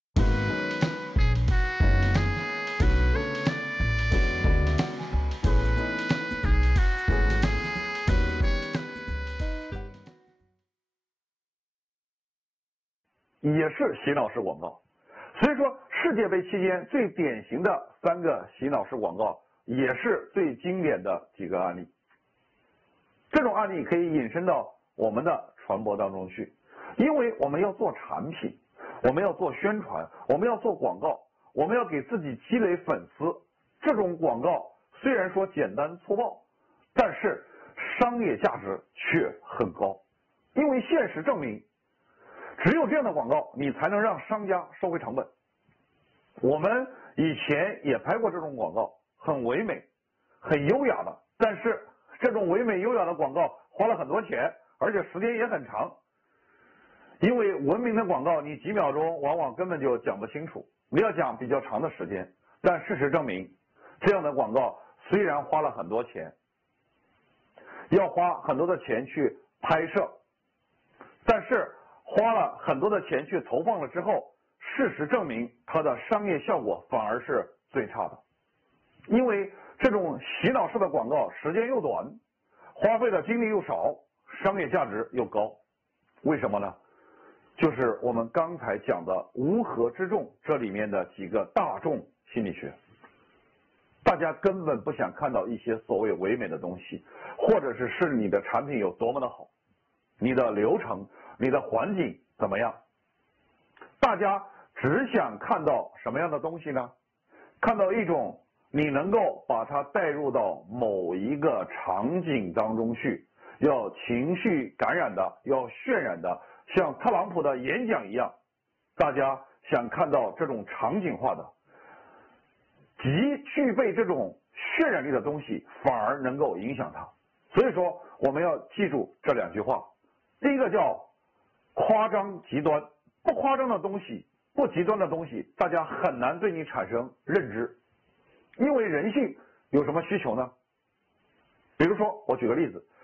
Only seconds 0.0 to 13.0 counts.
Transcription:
0.16 0.45 G#1 loud
0.16 0.46 D#3 medium
0.16 0.46 G#3 medium
0.16 0.46 A#3 medium
0.16 0.47 B3 medium
0.16 0.47 F#4 medium
0.16 1.13 B4 medium
0.16 kick loud
0.16 ride medium
0.48 1.65 D#3 medium
0.48 1.65 F#3 soft
0.48 1.65 G#3 medium
0.48 1.66 B3 medium
0.48 1.66 C#4 medium
0.71 ride soft
0.81 snare loud
0.81 hi-hat pedal soft
0.81 ride medium
1.16 1.45 A#1 medium
1.16 1.33 G#4 medium
1.16 kick medium
1.35 ride soft
1.48 2.18 F#4 medium
1.48 kick medium
1.48 ride medium
1.80 2.27 F#1 medium
1.80 2.68 D#3 medium
1.80 2.69 G#3 medium
1.80 2.69 A#3 medium
1.80 2.70 B3 medium
1.80 2.70 C#4 medium
1.80 kick medium
2.03 snare soft
2.03 ride medium
2.14 2.84 G#4 medium
2.14 snare loud
2.14 hi-hat pedal soft
2.14 ride medium
2.36 snare soft
2.67 ride medium
2.78 3.09 B1 loud
2.78 3.09 D3 medium
2.78 3.09 A3 medium
2.78 3.10 B3 medium
2.78 3.10 C#4 medium
2.78 3.10 F#4 medium
2.78 kick loud
2.78 ride medium
2.83 3.17 B4 medium
3.12 4.13 C#3 medium
3.12 4.09 D3 medium
3.12 4.12 A3 medium
3.12 4.11 B3 medium
3.12 4.13 A4 medium
3.12 3.50 C#5 medium
3.35 ride medium
3.46 5.13 D5 loud
3.46 snare loud
3.46 hi-hat pedal soft
3.46 ride medium
3.80 4.08 A1 medium
3.99 ride medium
4.11 4.41 E2 medium
4.11 4.41 D3 medium
4.11 4.41 G#3 medium
4.11 4.42 B3 medium
4.11 4.42 C#4 medium
4.11 4.42 F#4 medium
4.11 kick medium
4.11 ride medium
4.43 4.73 D2 medium
4.43 5.33 C#3 medium
4.43 5.32 D3 medium
4.43 5.32 G#3 medium
4.43 5.33 B3 medium
4.43 5.34 F#4 medium
4.43 4.64 D5 medium
4.43 kick medium
4.66 4.78 E5 medium
4.66 snare soft
4.66 ride medium
4.78 4.98 F#5 medium
4.78 snare loud
4.78 hi-hat pedal soft
4.78 ride medium
4.99 5.11 G#5 medium
4.99 snare soft
5.12 5.30 C#2 medium
5.12 5.42 G#5 medium
5.31 ride medium
5.43 5.73 A1 loud
5.43 5.73 E3 medium
5.43 5.73 A3 medium
5.43 5.74 B3 medium
5.43 5.74 C#4 medium
5.43 5.74 G#4 medium
5.43 6.47 B4 medium
5.43 kick loud
5.43 ride medium
5.43 shaker medium
5.64 shaker soft
5.76 6.92 E3 medium
5.76 6.93 A3 medium
5.76 6.93 B3 medium
5.76 6.94 C#4 medium
5.76 6.94 D#4 medium
5.76 high conga soft
5.76 shaker soft
5.98 ride medium
5.98 shaker soft
6.09 snare loud
6.09 hi-hat pedal soft
6.09 ride medium
6.09 shaker medium
6.31 muted upright bass stroke soft
6.31 high conga medium
6.31 shaker soft
6.43 6.72 B1 medium
6.43 6.80 G#4 medium
6.43 kick medium
6.43 low conga medium
6.43 shaker soft
6.63 ride soft
6.63 shaker soft
6.76 7.45 F#4 medium
6.76 kick medium
6.76 ride medium
6.76 shaker medium
6.98 shaker soft
7.08 7.55 G#1 medium
7.08 7.96 E3 medium
7.08 7.97 A3 medium
7.08 7.97 B3 medium
7.08 7.98 C#4 medium
7.08 7.98 G#4 medium
7.08 kick loud
7.08 shaker soft
7.30 snare soft
7.30 ride medium
7.30 high conga medium
7.30 shaker soft
7.42 8.11 G#4 medium
7.42 snare loud
7.42 hi-hat pedal soft
7.42 ride medium
7.42 shaker medium
7.63 snare soft
7.63 shaker soft
7.76 low conga medium
7.76 shaker soft
7.95 ride medium
7.95 shaker soft
8.07 8.37 D#2 loud
8.07 8.37 D#3 medium
8.07 8.37 G3 medium
8.07 8.38 B3 medium
8.07 8.38 C#4 medium
8.07 8.39 F#4 medium
8.07 8.42 B4 medium
8.07 kick loud
8.07 ride medium
8.07 shaker medium
8.29 shaker soft
8.40 9.56 D#3 medium
8.40 9.57 G3 medium
8.40 9.57 B3 medium
8.40 9.57 C#4 medium
8.40 9.58 G4 medium
8.40 8.77 C#5 medium
8.40 kick loud
8.40 high conga soft
8.40 shaker soft
8.62 ride soft
8.62 shaker soft
8.73 10.40 B4 medium
8.73 snare loud
8.73 hi-hat pedal soft
8.73 ride medium
8.73 shaker medium
8.96 high conga medium
8.96 shaker soft
9.08 9.36 C#2 medium
9.08 low conga medium
9.08 shaker soft
9.27 ride soft
9.27 shaker soft
9.40 9.71 D#4 medium
9.40 kick medium
9.40 ride medium
9.40 shaker medium
9.61 shaker soft
9.72 10.01 G2 medium
9.72 10.60 D#3 medium
9.72 10.61 G3 medium
9.72 10.61 B3 medium
9.72 10.62 C#4 medium
9.72 9.87 G4 loud
9.72 10.62 F#5 medium
9.72 kick loud
9.72 shaker soft
9.94 snare soft
9.94 ride medium
9.94 high conga medium
9.94 shaker soft
10.06 10.68 F#4 medium
10.06 snare loud
10.06 hi-hat pedal soft
10.06 ride medium
10.06 high conga soft
10.06 shaker medium
10.27 snare soft
10.27 high conga medium
10.27 shaker soft
10.40 10.57 F#2 medium
10.40 low conga medium
10.40 shaker soft
10.59 ride medium
10.59 shaker soft

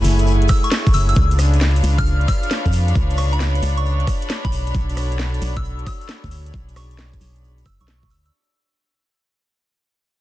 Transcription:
0.00 1.17 A3 medium
0.00 1.13 E4 medium
0.00 1.16 E4 medium
0.00 4.48 G#4 medium
0.00 1.12 A4 medium
0.00 1.12 C#5 medium
0.00 1.17 F#5 medium
0.00 2.23 G#5 medium
0.04 0.47 F#1 loud
0.04 open hi-hat loud
0.04 shaker loud
0.19 closed hi-hat medium
0.19 shaker soft
0.27 shaker medium
0.42 closed hi-hat soft
0.49 0.61 E6 medium
0.49 kick loud
0.49 cross-stick medium
0.49 open hi-hat loud
0.49 shaker loud
0.64 0.83 C#6 medium
0.64 closed hi-hat medium
0.64 shaker soft
0.72 snare loud
0.72 shaker medium
0.86 kick loud
0.86 closed hi-hat soft
0.86 shaker soft
0.93 1.14 F#1 medium
0.93 1.04 E6 medium
0.93 open hi-hat loud
0.93 shaker loud
1.09 1.14 E6 medium
1.09 closed hi-hat medium
1.09 shaker soft
1.16 1.82 C#2 loud
1.16 8.33 D4 loud
1.16 8.29 D4 medium
1.16 4.49 F4 medium
1.16 4.49 B4 loud
1.16 kick loud
1.16 shaker medium
1.31 8.33 C#5 medium
1.31 closed hi-hat medium
1.31 shaker soft
1.39 cross-stick medium
1.39 open hi-hat loud
1.39 shaker loud
1.48 8.33 B5 medium
1.54 4.52 F5 medium
1.54 closed hi-hat medium
1.54 shaker soft
1.61 snare loud
1.61 shaker medium
1.76 closed hi-hat medium
1.76 shaker soft
1.83 2.26 C#2 loud
1.83 open hi-hat loud
1.83 shaker medium
1.98 2.18 F6 medium
1.98 kick loud
1.98 closed hi-hat medium
1.98 shaker soft
2.06 shaker soft
2.21 closed hi-hat soft
2.28 2.49 F6 medium
2.28 kick loud
2.28 cross-stick medium
2.28 open hi-hat loud
2.28 shaker medium
2.43 closed hi-hat medium
2.43 shaker soft
2.50 snare loud
2.50 shaker medium
2.66 2.94 F2 loud
2.66 kick medium
2.66 closed hi-hat soft
2.66 shaker soft
2.72 open hi-hat loud
2.72 shaker loud
2.88 closed hi-hat medium
2.88 shaker soft
2.95 3.61 C#2 loud
2.95 kick loud
2.95 shaker medium
3.10 closed hi-hat medium
3.10 shaker soft
3.17 3.30 C#6 medium
3.17 cross-stick medium
3.17 open hi-hat loud
3.17 shaker medium
3.33 3.52 B5 medium
3.33 closed hi-hat medium
3.33 shaker soft
3.40 snare loud
3.40 shaker soft
3.55 closed hi-hat medium
3.55 shaker soft
3.62 4.05 C#2 loud
3.62 open hi-hat loud
3.62 shaker medium
3.77 3.97 C#6 medium
3.77 closed hi-hat medium
3.77 shaker soft
3.86 shaker soft
4.00 closed hi-hat soft
4.07 kick loud
4.07 cross-stick medium
4.07 open hi-hat loud
4.07 shaker medium
4.22 closed hi-hat medium
4.22 shaker soft
4.29 snare loud
4.29 shaker medium
4.45 4.73 B1 loud
4.45 4.58 B5 medium
4.45 kick loud
4.45 closed hi-hat soft
4.45 shaker soft
4.52 8.29 F#4 medium
4.52 6.30 A4 medium
4.52 8.29 C#5 medium
4.52 open hi-hat loud
4.52 shaker medium
4.67 closed hi-hat medium
4.67 shaker soft
4.75 5.40 B1 loud
4.75 kick loud
4.75 shaker medium
4.90 closed hi-hat medium
4.90 shaker soft
4.97 cross-stick medium
4.97 open hi-hat loud
4.97 shaker medium
5.12 closed hi-hat medium
5.12 shaker soft
5.19 snare loud
5.19 shaker soft
5.34 closed hi-hat medium
5.34 shaker soft
5.42 5.85 B1 loud
5.42 open hi-hat loud
5.42 shaker medium
5.57 5.76 E6 medium
5.57 kick loud
5.57 closed hi-hat medium
5.57 shaker soft
5.64 shaker soft
5.79 closed hi-hat soft
5.87 6.07 E6 medium
5.87 kick loud
5.87 cross-stick medium
5.87 open hi-hat loud
5.87 shaker medium
6.01 closed hi-hat medium
6.01 shaker soft
6.09 snare loud
6.09 shaker medium
6.24 6.52 D2 loud
6.24 kick medium
6.24 closed hi-hat soft
6.24 shaker soft
6.31 8.31 G#4 medium
6.31 open hi-hat loud
6.31 shaker medium
6.46 closed hi-hat medium
6.46 shaker soft
6.54 7.19 B1 loud
6.54 kick loud
6.54 shaker medium
6.69 closed hi-hat medium
6.69 shaker soft
6.76 6.88 C#6 medium
6.76 cross-stick medium
6.76 open hi-hat loud
6.76 shaker medium
6.91 closed hi-hat medium
6.91 shaker soft
6.99 snare loud
6.99 shaker soft
7.14 kick medium
7.14 closed hi-hat medium
7.14 shaker soft
7.21 7.64 B1 loud
7.21 open hi-hat loud
7.21 shaker loud
7.36 closed hi-hat medium
7.36 shaker soft
7.44 shaker soft
7.58 closed hi-hat soft
7.58 shaker soft
7.66 7.78 F#1 medium
7.66 7.78 E6 medium
7.66 kick loud
7.66 cross-stick medium
7.66 open hi-hat loud
7.66 shaker medium
7.81 8.12 B1 loud
7.81 8.00 C#6 medium
7.81 closed hi-hat medium
7.81 shaker soft
7.88 snare loud
7.88 shaker soft
8.03 kick loud
8.03 closed hi-hat soft
8.03 shaker soft
8.10 8.31 D2 medium
8.10 8.20 E6 medium
8.10 open hi-hat loud
8.10 shaker loud
8.25 8.30 E6 medium
8.25 closed hi-hat medium
8.25 shaker soft

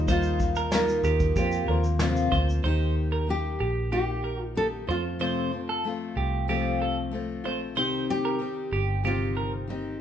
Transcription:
0.00 1.00 D#2 loud
0.00 0.78 G3 medium
0.00 0.11 D#4 loud
0.00 0.79 F4 medium
0.00 0.79 D#5 medium
0.08 0.70 D#3 medium
0.08 0.71 G3 medium
0.08 0.72 A#3 medium
0.08 0.72 D#4 medium
0.08 0.72 F4 loud
0.08 0.39 C5 loud
0.08 kick loud
0.08 shaker medium
0.23 shaker soft
0.40 kick medium
0.40 shaker medium
0.55 0.72 A#4 medium
0.55 shaker medium
0.71 1.04 D#3 medium
0.71 1.04 G3 medium
0.71 1.04 A#3 medium
0.71 1.04 D#4 medium
0.71 1.02 F4 loud
0.71 1.65 A#4 medium
0.71 snare loud
0.71 shaker medium
0.88 shaker medium
1.03 1.33 D#2 loud
1.03 1.35 A#3 soft
1.03 1.36 D#4 medium
1.03 1.36 F4 medium
1.03 1.35 G4 medium
1.03 shaker medium
1.20 kick medium
1.20 shaker soft
1.35 1.65 F2 medium
1.35 1.99 F3 medium
1.35 1.62 A#3 medium
1.35 2.00 A#3 medium
1.35 2.00 C4 medium
1.35 1.62 F4 medium
1.35 2.00 F4 medium
1.35 1.67 G4 medium
1.35 1.63 C5 medium
1.35 kick medium
1.35 shaker medium
1.52 shaker medium
1.68 2.28 D#2 medium
1.68 2.37 A#3 medium
1.68 2.38 F4 medium
1.68 1.83 A#4 medium
1.68 2.38 C5 medium
1.84 shaker soft
1.99 2.32 F2 medium
1.99 2.32 C3 medium
1.99 2.32 F3 medium
1.99 2.32 A#3 medium
1.99 2.31 C4 medium
1.99 2.30 F4 loud
1.99 snare loud
1.99 shaker medium
2.16 shaker soft
2.31 2.62 D2 medium
2.31 2.63 F3 soft
2.31 2.63 A#3 soft
2.31 2.64 C4 medium
2.31 2.64 F4 medium
2.31 2.47 C5 medium
2.31 kick medium
2.49 shaker soft
2.64 3.56 D#2 medium
2.64 3.26 D#3 medium
2.64 3.27 A#3 medium
2.64 3.28 D#4 medium
2.64 3.29 G4 medium
2.64 2.95 C5 medium
3.12 3.27 A#4 medium
3.27 3.90 D#3 soft
3.27 3.91 A#3 medium
3.27 3.92 D#4 medium
3.27 3.93 G4 soft
3.60 4.84 A#1 medium
3.60 3.91 G4 medium
3.92 4.54 D#3 medium
3.92 4.55 A#3 medium
3.92 4.56 D#4 medium
3.92 4.23 G4 medium
3.92 4.57 G4 medium
4.24 4.39 A#4 medium
4.43 4.57 F4 medium
4.55 4.88 D#3 medium
4.55 4.88 A#3 medium
4.55 4.88 D#4 medium
4.55 4.87 G4 medium
4.55 4.66 A4 loud
4.87 6.13 F2 medium
4.87 5.19 F3 soft
4.87 5.19 A3 soft
4.87 5.20 C4 soft
4.87 5.20 F4 medium
4.87 5.04 C5 medium
5.19 5.52 F2 medium
5.19 5.52 C3 medium
5.19 5.52 F3 medium
5.19 5.52 A3 medium
5.19 5.51 C4 medium
5.19 5.50 F4 medium
5.19 5.51 C5 medium
5.51 5.83 F3 soft
5.51 5.84 A3 soft
5.51 5.84 C4 soft
5.51 5.84 F4 soft
5.69 5.84 A4 medium
5.84 6.48 F3 medium
5.84 6.48 A3 medium
5.84 6.49 C4 medium
5.84 6.49 F4 medium
6.16 7.44 C2 medium
6.16 6.47 G4 medium
6.48 7.12 F2 medium
6.48 7.13 C3 medium
6.48 7.10 F3 medium
6.48 7.11 A3 medium
6.48 7.13 C4 medium
6.48 7.13 F4 medium
6.48 6.79 G4 medium
6.82 6.96 A4 medium
7.11 7.44 F3 medium
7.11 7.45 A3 medium
7.11 7.44 C4 medium
7.11 7.43 F4 medium
7.44 7.76 A#1 medium
7.44 7.76 F3 soft
7.44 7.76 A3 medium
7.44 7.76 C4 medium
7.44 7.76 F4 medium
7.44 7.60 C5 medium
7.75 8.69 C2 loud
7.75 8.40 C3 medium
7.75 8.38 D#3 medium
7.75 8.39 C4 medium
7.75 8.40 D#4 medium
7.75 8.40 G4 medium
7.75 8.07 C5 medium
8.10 9.08 G4 loud
8.25 8.40 A#4 medium
8.39 9.03 D#3 medium
8.39 9.03 C4 medium
8.39 9.04 D#4 medium
8.39 9.04 G4 medium
8.72 9.96 G1 medium
8.72 9.03 G4 medium
9.04 9.68 C3 medium
9.04 9.66 D#3 medium
9.04 9.68 C4 medium
9.04 9.69 D#4 medium
9.04 9.66 F4 medium
9.04 9.35 G4 medium
9.04 9.69 G4 medium
9.37 9.52 A#4 medium
9.68 10.00 D#3 medium
9.68 10.00 C4 soft
9.68 10.00 D#4 medium
9.68 9.98 G4 medium

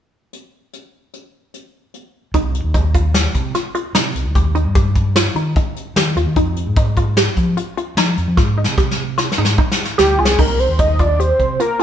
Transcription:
0.33 closed hi-hat soft
0.73 closed hi-hat soft
1.13 closed hi-hat soft
1.54 closed hi-hat soft
1.94 closed hi-hat soft
2.34 2.60 C2 medium
2.34 2.65 D#4 medium
2.34 kick medium
2.34 closed hi-hat medium
2.55 closed hi-hat medium
2.64 3.24 D#2 medium
2.74 2.90 D#4 medium
2.74 kick medium
2.74 closed hi-hat medium
2.95 3.10 F4 medium
2.95 kick medium
2.95 closed hi-hat medium
3.14 3.45 G4 medium
3.14 snare loud
3.14 closed hi-hat medium
3.34 3.52 C3 medium
3.34 kick medium
3.34 closed hi-hat medium
3.55 3.70 F4 medium
3.55 snare soft
3.55 closed hi-hat medium
3.75 3.90 F4 medium
3.75 closed hi-hat medium
3.95 4.12 C3 medium
3.95 4.26 D#4 medium
3.95 snare medium
3.95 closed hi-hat medium
4.15 4.24 C2 medium
4.15 closed hi-hat medium
4.25 4.34 D2 medium
4.35 4.61 D#2 medium
4.35 4.51 G4 medium
4.35 kick medium
4.35 closed hi-hat medium
4.55 4.71 D#4 medium
4.55 closed hi-hat medium
4.65 5.25 G2 medium
4.75 5.06 G4 medium
4.75 kick loud
4.75 closed hi-hat medium
4.95 kick medium
4.95 closed hi-hat medium
5.16 5.32 F4 medium
5.16 snare medium
5.16 closed hi-hat medium
5.35 5.53 D#3 medium
5.35 5.51 D#4 medium
5.35 closed hi-hat medium
5.56 5.87 D#4 medium
5.56 kick medium
5.56 closed hi-hat medium
5.76 closed hi-hat soft
5.96 6.13 D#3 medium
5.96 6.12 G4 medium
5.96 snare medium
5.96 closed hi-hat medium
6.16 6.25 D#2 medium
6.16 6.32 F4 medium
6.16 closed hi-hat medium
6.26 6.35 D#3 medium
6.36 6.62 F2 medium
6.36 6.67 D#4 medium
6.36 kick medium
6.36 closed hi-hat medium
6.56 closed hi-hat medium
6.66 7.26 G#2 medium
6.76 6.92 D#4 medium
6.76 kick loud
6.76 closed hi-hat medium
6.97 7.13 F4 medium
6.97 kick medium
6.97 closed hi-hat medium
7.17 7.48 G4 medium
7.17 snare medium
7.17 closed hi-hat medium
7.37 7.54 F3 medium
7.37 kick medium
7.37 closed hi-hat medium
7.57 7.73 F4 medium
7.57 closed hi-hat medium
7.77 7.93 F4 medium
7.77 closed hi-hat soft
7.97 8.14 F3 medium
7.97 8.28 D#4 medium
7.97 snare loud
7.97 closed hi-hat medium
8.17 8.26 F2 medium
8.17 closed hi-hat medium
8.28 8.36 F3 medium
8.37 8.63 G#2 medium
8.37 8.53 F4 medium
8.37 kick loud
8.37 snare soft
8.58 8.73 D#4 medium
8.64 9.28 C3 medium
8.64 snare medium
8.78 9.09 G4 medium
8.78 kick medium
8.78 snare soft
8.91 snare medium
9.18 9.33 F4 medium
9.18 snare medium
9.32 snare medium
9.38 9.55 G#2 medium
9.38 9.54 D#4 medium
9.45 snare medium
9.58 9.89 D#4 medium
9.58 kick medium
9.72 snare medium
9.85 snare medium
9.98 10.17 D2 medium
9.98 10.14 G4 medium
9.98 10.21 G4 medium
9.98 snare medium
10.19 10.37 C2 medium
10.19 10.34 F4 medium
10.19 10.41 G#4 medium
10.25 snare medium
10.39 10.65 C2 medium
10.39 10.70 D#4 medium
10.39 10.61 A#4 loud
10.39 kick medium
10.39 crash medium
10.59 10.81 C5 medium
10.59 closed hi-hat medium
10.69 11.29 D#2 medium
10.79 10.94 D#4 medium
10.79 11.01 D#5 medium
10.79 kick medium
10.79 closed hi-hat medium
10.99 11.15 F4 medium
10.99 11.21 D5 medium
10.99 kick medium
10.99 closed hi-hat medium
11.19 11.50 G4 medium
11.19 11.59 C5 medium
11.19 closed hi-hat medium
11.40 11.57 C3 medium
11.40 kick medium
11.40 closed hi-hat soft
11.60 11.75 F4 medium
11.60 11.82 A#4 medium
11.60 closed hi-hat medium
11.80 11.83 F4 medium

